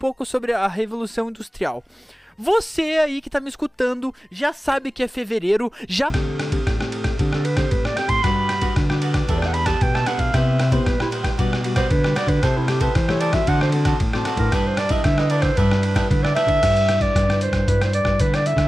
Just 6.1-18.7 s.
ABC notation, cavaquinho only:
X:1
M:4/4
L:1/16
Q:1/4=114
K:G
V:1 name="Cavaquinho"
z16 | [FGBd]2 [FGBd] [FGBd] z [GBd] [FGBd] [GBd] [DGBe]2 [DGBe] [DGBe] z [GBe] [DGBe]2 | [EBcg]2 [EBcg] [EBcg] z [Bcg] [EBcg] [Bcg] [FGBd]2 [FGBd] [FGBd] z [GBd] [FGBd]2 | [Aceg]2 [Aceg] [Aceg] z [ceg] [Aceg] [ceg] [FAcd]2 [FAcd] [FAcd] z [Acd] [FAcd]2 |
[DGBe]2 [DGBe] [DGBe] z [GBe] [DGBe] [GBe] [DGBe]2 [DGBe] [DGBe] z [GBe] [DGBe]2 | z16 |]